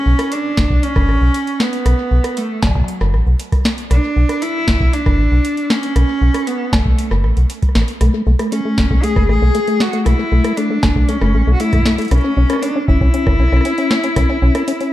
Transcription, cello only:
0.00 0.34 C#4 loud
0.32 0.85 D4 loud
0.83 1.62 C#4 loud
1.60 2.39 B3 loud
2.37 2.64 A3 medium
2.63 3.14 F#3 medium
3.91 4.44 D4 loud
4.42 4.95 E4 loud
4.93 5.72 D4 loud
5.70 6.49 C#4 loud
6.47 6.74 B3 medium
6.73 7.24 A3 medium
8.52 9.05 C#4 loud
9.03 9.28 G#4 loud
9.29 9.82 G#4 loud
9.80 10.05 F#4 loud
10.06 10.59 E4 loud
10.57 11.10 D4 loud
11.08 11.53 C#4 loud
11.53 11.61 F#4 medium
11.60 11.98 E4 loud
12.11 12.64 C#4 loud
12.62 12.87 D4 loud
12.88 14.92 E4 loud

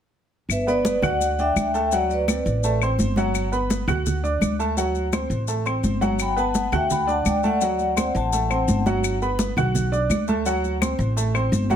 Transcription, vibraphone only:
0.51 0.67 B4 medium
0.51 0.67 E5 medium
0.68 1.02 B4 medium
0.68 1.01 D5 medium
1.03 1.37 D5 medium
1.03 1.39 F#5 loud
1.39 1.73 E5 medium
1.39 1.72 G5 medium
1.74 1.92 E5 medium
1.74 1.93 G5 medium
1.93 2.02 D5 medium
1.93 2.00 F#5 medium
2.11 2.79 B4 medium
2.11 2.78 D5 medium
6.21 6.29 G5 medium
6.21 6.30 B5 loud
6.39 6.71 F#5 medium
6.39 6.75 A5 medium
6.74 6.90 E5 medium
6.74 6.90 G5 medium
6.91 6.99 G5 medium
6.91 7.00 B5 loud
7.10 7.26 F#5 medium
7.10 7.26 A5 medium
7.27 7.35 D5 medium
7.27 7.35 G5 medium
7.46 8.12 D5 medium
7.46 8.12 F#5 medium
8.16 8.83 F#5 medium
8.16 8.83 A5 medium

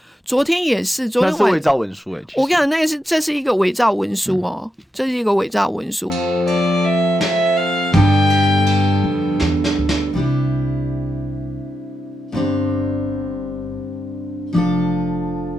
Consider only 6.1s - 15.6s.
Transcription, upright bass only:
6.10 7.17 F2 medium
7.94 9.00 G2 medium
9.04 9.37 F2 medium
9.41 9.74 E2 medium
9.78 10.11 D2 medium
10.13 11.57 C2 medium
12.34 13.77 G1 medium
14.55 15.58 F1 medium

